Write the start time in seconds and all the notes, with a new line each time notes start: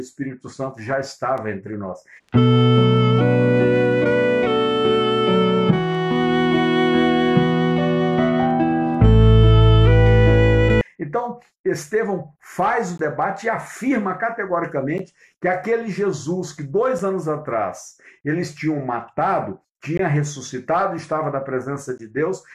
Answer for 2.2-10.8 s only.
2.34 B2 A4
2.76 F#3 A3
3.18 D4 F#4 B4
3.60 D4 F#4
4.01 A3 D4 B4
4.43 F#4 A4
4.85 A3 F#4
5.27 F#3 D4
5.68 E3 F#4
6.11 B3
6.52 E4 F#4
6.94 B3 E4
7.35 E3 B3
7.77 F#4 D5
8.18 B3 E5
8.39 G5
8.59 E4
9.01 A1 A2 A3 A4
9.43 A3 E4
9.85 G4 B4
10.06 A4
10.26 C#4 E4
10.68 A3 B4